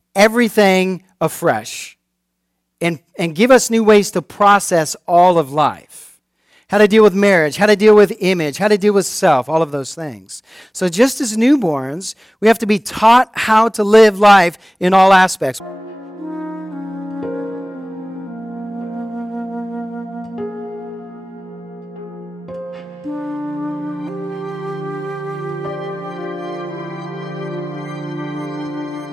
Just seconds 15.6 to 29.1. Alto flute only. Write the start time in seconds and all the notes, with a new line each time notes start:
Already playing: F4
16.18 D#4
16.72 C#4
17.75 C4
18.27 A#3
23.04 D4
24.08 G4
26.18 F4
26.70 E4
27.50 F4
27.75 D4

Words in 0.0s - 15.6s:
everything afresh and, and give us new ways to process all of life. How to deal with marriage, how to deal with image, how to deal with self, all of those things. So, just as newborns, we have to be taught how to live life in all aspects.